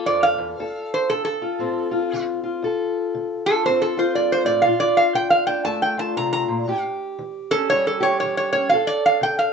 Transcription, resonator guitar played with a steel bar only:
0, 0, Header, 1, 2, 480
1, 0, Start_track
1, 0, Key_signature, -1, "minor"
1, 0, Tempo, 507185
1, 546, Time_signature, 4, 2, 24, 8
1, 9014, End_track
2, 0, Start_track
2, 0, Title_t, "Resonator guitar played with a steel bar"
2, 0, Program_c, 0, 25
2, 60, Note_on_c, 0, 74, 75
2, 217, Note_on_c, 0, 77, 86
2, 218, Note_off_c, 0, 74, 0
2, 843, Note_off_c, 0, 77, 0
2, 888, Note_on_c, 0, 72, 75
2, 1034, Note_off_c, 0, 72, 0
2, 1037, Note_on_c, 0, 69, 84
2, 1169, Note_off_c, 0, 69, 0
2, 1180, Note_on_c, 0, 69, 83
2, 2116, Note_off_c, 0, 69, 0
2, 3277, Note_on_c, 0, 69, 95
2, 3429, Note_off_c, 0, 69, 0
2, 3461, Note_on_c, 0, 72, 81
2, 3601, Note_off_c, 0, 72, 0
2, 3612, Note_on_c, 0, 69, 67
2, 3757, Note_off_c, 0, 69, 0
2, 3775, Note_on_c, 0, 72, 70
2, 3918, Note_off_c, 0, 72, 0
2, 3931, Note_on_c, 0, 74, 67
2, 4076, Note_off_c, 0, 74, 0
2, 4091, Note_on_c, 0, 72, 86
2, 4215, Note_off_c, 0, 72, 0
2, 4219, Note_on_c, 0, 74, 72
2, 4370, Note_on_c, 0, 77, 84
2, 4380, Note_off_c, 0, 74, 0
2, 4535, Note_off_c, 0, 77, 0
2, 4542, Note_on_c, 0, 74, 91
2, 4701, Note_off_c, 0, 74, 0
2, 4704, Note_on_c, 0, 77, 83
2, 4862, Note_off_c, 0, 77, 0
2, 4877, Note_on_c, 0, 79, 89
2, 5016, Note_off_c, 0, 79, 0
2, 5020, Note_on_c, 0, 77, 80
2, 5171, Note_off_c, 0, 77, 0
2, 5174, Note_on_c, 0, 79, 76
2, 5337, Note_off_c, 0, 79, 0
2, 5344, Note_on_c, 0, 81, 75
2, 5502, Note_off_c, 0, 81, 0
2, 5510, Note_on_c, 0, 79, 70
2, 5665, Note_off_c, 0, 79, 0
2, 5671, Note_on_c, 0, 81, 75
2, 5825, Note_off_c, 0, 81, 0
2, 5840, Note_on_c, 0, 82, 73
2, 5976, Note_off_c, 0, 82, 0
2, 5988, Note_on_c, 0, 82, 83
2, 6454, Note_off_c, 0, 82, 0
2, 7108, Note_on_c, 0, 69, 106
2, 7263, Note_off_c, 0, 69, 0
2, 7284, Note_on_c, 0, 73, 84
2, 7432, Note_off_c, 0, 73, 0
2, 7447, Note_on_c, 0, 69, 67
2, 7593, Note_off_c, 0, 69, 0
2, 7596, Note_on_c, 0, 73, 76
2, 7747, Note_off_c, 0, 73, 0
2, 7760, Note_on_c, 0, 73, 72
2, 7909, Note_off_c, 0, 73, 0
2, 7925, Note_on_c, 0, 73, 75
2, 8057, Note_off_c, 0, 73, 0
2, 8069, Note_on_c, 0, 73, 76
2, 8223, Note_off_c, 0, 73, 0
2, 8229, Note_on_c, 0, 77, 89
2, 8383, Note_off_c, 0, 77, 0
2, 8396, Note_on_c, 0, 74, 88
2, 8546, Note_off_c, 0, 74, 0
2, 8572, Note_on_c, 0, 77, 84
2, 8714, Note_off_c, 0, 77, 0
2, 8736, Note_on_c, 0, 79, 94
2, 8876, Note_off_c, 0, 79, 0
2, 8884, Note_on_c, 0, 77, 76
2, 9014, Note_off_c, 0, 77, 0
2, 9014, End_track
0, 0, End_of_file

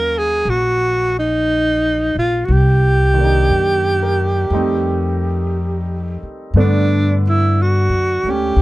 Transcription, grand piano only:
0, 0, Header, 1, 2, 480
1, 0, Start_track
1, 0, Tempo, 1015228
1, 1174, Time_signature, 4, 2, 24, 8
1, 4074, End_track
2, 0, Start_track
2, 0, Title_t, "Grand piano"
2, 0, Program_c, 0, 0
2, 0, Control_c, 0, 64, 127
2, 0, Note_on_c, 0, 54, 46
2, 0, Note_on_c, 0, 58, 42
2, 0, Note_on_c, 0, 61, 41
2, 0, Note_on_c, 0, 77, 52
2, 1174, Note_off_c, 0, 54, 0
2, 1176, Note_off_c, 0, 58, 0
2, 1177, Note_off_c, 0, 61, 0
2, 1180, Note_off_c, 0, 77, 0
2, 1180, Control_c, 0, 64, 0
2, 1257, Control_c, 0, 64, 127
2, 1484, Note_on_c, 0, 51, 40
2, 1503, Note_on_c, 0, 58, 37
2, 1517, Note_on_c, 0, 62, 36
2, 1533, Note_on_c, 0, 63, 43
2, 1660, Note_on_c, 0, 67, 36
2, 1903, Note_on_c, 0, 70, 40
2, 2042, Note_off_c, 0, 67, 0
2, 2125, Note_off_c, 0, 51, 0
2, 2134, Note_off_c, 0, 58, 0
2, 2137, Note_on_c, 0, 55, 45
2, 2140, Note_off_c, 0, 63, 0
2, 2140, Control_c, 0, 64, 0
2, 2142, Note_off_c, 0, 62, 0
2, 2143, Note_on_c, 0, 57, 42
2, 2144, Note_on_c, 0, 60, 41
2, 2147, Note_on_c, 0, 63, 53
2, 2234, Control_c, 0, 64, 127
2, 2240, Note_off_c, 0, 70, 0
2, 3096, Note_off_c, 0, 57, 0
2, 3099, Note_off_c, 0, 55, 0
2, 3101, Note_on_c, 0, 50, 45
2, 3103, Note_off_c, 0, 60, 0
2, 3104, Note_off_c, 0, 63, 0
2, 3104, Control_c, 0, 64, 0
2, 3104, Note_on_c, 0, 57, 42
2, 3106, Note_on_c, 0, 62, 50
2, 3107, Note_on_c, 0, 59, 39
2, 3199, Control_c, 0, 64, 127
2, 3898, Note_off_c, 0, 57, 0
2, 3905, Note_on_c, 0, 57, 35
2, 3918, Note_on_c, 0, 61, 40
2, 4074, Note_off_c, 0, 50, 0
2, 4074, Note_off_c, 0, 57, 0
2, 4074, Note_off_c, 0, 59, 0
2, 4074, Note_off_c, 0, 61, 0
2, 4074, Note_off_c, 0, 62, 0
2, 4074, End_track
0, 0, End_of_file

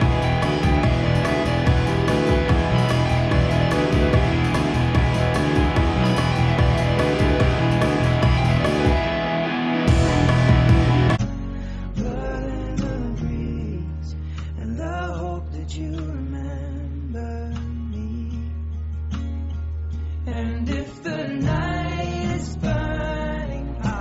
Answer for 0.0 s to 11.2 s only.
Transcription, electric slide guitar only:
0, 0, Header, 1, 2, 480
1, 0, Start_track
1, 0, Tempo, 409836
1, 23, Time_signature, 4, 2, 24, 8
1, 13094, End_track
2, 0, Start_track
2, 0, Title_t, "Electric slide guitar"
2, 0, Program_c, 0, 29
2, 288, Note_on_c, 0, 79, 100
2, 488, Note_on_c, 0, 83, 102
2, 510, Note_off_c, 0, 79, 0
2, 730, Note_off_c, 0, 83, 0
2, 736, Note_on_c, 0, 79, 98
2, 974, Note_off_c, 0, 79, 0
2, 987, Note_on_c, 0, 76, 84
2, 1203, Note_off_c, 0, 76, 0
2, 1208, Note_on_c, 0, 74, 95
2, 1443, Note_on_c, 0, 76, 104
2, 1451, Note_off_c, 0, 74, 0
2, 1688, Note_off_c, 0, 76, 0
2, 1714, Note_on_c, 0, 74, 73
2, 1933, Note_on_c, 0, 71, 90
2, 1945, Note_off_c, 0, 74, 0
2, 2174, Note_off_c, 0, 71, 0
2, 2215, Note_on_c, 0, 67, 86
2, 2436, Note_off_c, 0, 67, 0
2, 2442, Note_on_c, 0, 71, 110
2, 2903, Note_off_c, 0, 71, 0
2, 3231, Note_on_c, 0, 83, 96
2, 3542, Note_off_c, 0, 83, 0
2, 3579, Note_on_c, 0, 79, 99
2, 3710, Note_on_c, 0, 76, 83
2, 3721, Note_off_c, 0, 79, 0
2, 3866, Note_off_c, 0, 76, 0
2, 3876, Note_on_c, 0, 74, 93
2, 4030, Note_off_c, 0, 74, 0
2, 4092, Note_on_c, 0, 76, 85
2, 4209, Note_off_c, 0, 76, 0
2, 4213, Note_on_c, 0, 74, 91
2, 4359, Note_off_c, 0, 74, 0
2, 4374, Note_on_c, 0, 71, 87
2, 4519, Note_off_c, 0, 71, 0
2, 4523, Note_on_c, 0, 67, 89
2, 4673, Note_off_c, 0, 67, 0
2, 4678, Note_on_c, 0, 71, 95
2, 4831, Note_off_c, 0, 71, 0
2, 4876, Note_on_c, 0, 67, 88
2, 4994, Note_on_c, 0, 64, 98
2, 5010, Note_off_c, 0, 67, 0
2, 5226, Note_off_c, 0, 64, 0
2, 7072, Note_on_c, 0, 83, 111
2, 7384, Note_off_c, 0, 83, 0
2, 7396, Note_on_c, 0, 79, 88
2, 7551, Note_off_c, 0, 79, 0
2, 7583, Note_on_c, 0, 76, 87
2, 7701, Note_off_c, 0, 76, 0
2, 7705, Note_on_c, 0, 74, 107
2, 7864, Note_on_c, 0, 76, 106
2, 7865, Note_off_c, 0, 74, 0
2, 8021, Note_off_c, 0, 76, 0
2, 8026, Note_on_c, 0, 74, 97
2, 8169, Note_on_c, 0, 71, 102
2, 8186, Note_off_c, 0, 74, 0
2, 8337, Note_off_c, 0, 71, 0
2, 8358, Note_on_c, 0, 67, 107
2, 8511, Note_off_c, 0, 67, 0
2, 8526, Note_on_c, 0, 71, 92
2, 8676, Note_off_c, 0, 71, 0
2, 8683, Note_on_c, 0, 67, 94
2, 8811, Note_on_c, 0, 64, 107
2, 8834, Note_off_c, 0, 67, 0
2, 9055, Note_off_c, 0, 64, 0
2, 9628, Note_on_c, 0, 83, 100
2, 9786, Note_off_c, 0, 83, 0
2, 9805, Note_on_c, 0, 79, 104
2, 9940, Note_on_c, 0, 76, 99
2, 9955, Note_off_c, 0, 79, 0
2, 10065, Note_off_c, 0, 76, 0
2, 10070, Note_on_c, 0, 74, 106
2, 10246, Note_off_c, 0, 74, 0
2, 10296, Note_on_c, 0, 71, 101
2, 10418, Note_on_c, 0, 76, 102
2, 10440, Note_off_c, 0, 71, 0
2, 11077, Note_on_c, 0, 59, 92
2, 11414, Note_on_c, 0, 64, 102
2, 11444, Note_off_c, 0, 59, 0
2, 11509, Note_off_c, 0, 76, 0
2, 11978, Note_off_c, 0, 64, 0
2, 12270, Note_on_c, 0, 64, 109
2, 12762, Note_off_c, 0, 64, 0
2, 12762, Note_on_c, 0, 62, 109
2, 12848, Note_on_c, 0, 66, 100
2, 12885, Note_off_c, 0, 62, 0
2, 12980, Note_off_c, 0, 66, 0
2, 13003, Note_on_c, 0, 64, 109
2, 13094, Note_off_c, 0, 64, 0
2, 13094, End_track
0, 0, End_of_file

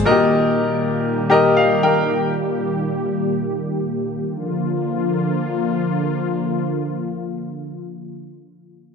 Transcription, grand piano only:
0, 0, Header, 1, 2, 480
1, 0, Start_track
1, 0, Key_signature, -2, "major"
1, 0, Tempo, 500000
1, 8585, End_track
2, 0, Start_track
2, 0, Title_t, "Grand piano"
2, 0, Program_c, 0, 0
2, 0, Control_c, 0, 64, 127
2, 51, Note_on_c, 0, 66, 64
2, 52, Note_on_c, 0, 70, 78
2, 56, Note_on_c, 0, 46, 73
2, 58, Control_c, 0, 64, 0
2, 60, Note_on_c, 0, 75, 92
2, 107, Note_on_c, 0, 67, 81
2, 113, Note_off_c, 0, 66, 0
2, 207, Control_c, 0, 64, 127
2, 734, Note_off_c, 0, 46, 0
2, 957, Note_off_c, 0, 70, 0
2, 961, Note_off_c, 0, 75, 0
2, 984, Note_off_c, 0, 67, 0
2, 1244, Note_on_c, 0, 67, 83
2, 1252, Note_on_c, 0, 70, 74
2, 1260, Note_on_c, 0, 75, 88
2, 1499, Note_off_c, 0, 70, 0
2, 1503, Note_off_c, 0, 75, 0
2, 1503, Note_on_c, 0, 77, 73
2, 1738, Note_off_c, 0, 77, 0
2, 1759, Note_on_c, 0, 79, 72
2, 1764, Note_on_c, 0, 70, 61
2, 1950, Note_off_c, 0, 67, 0
2, 2012, Control_c, 0, 64, 0
2, 2232, Note_off_c, 0, 79, 0
2, 2235, Note_off_c, 0, 70, 0
2, 8585, End_track
0, 0, End_of_file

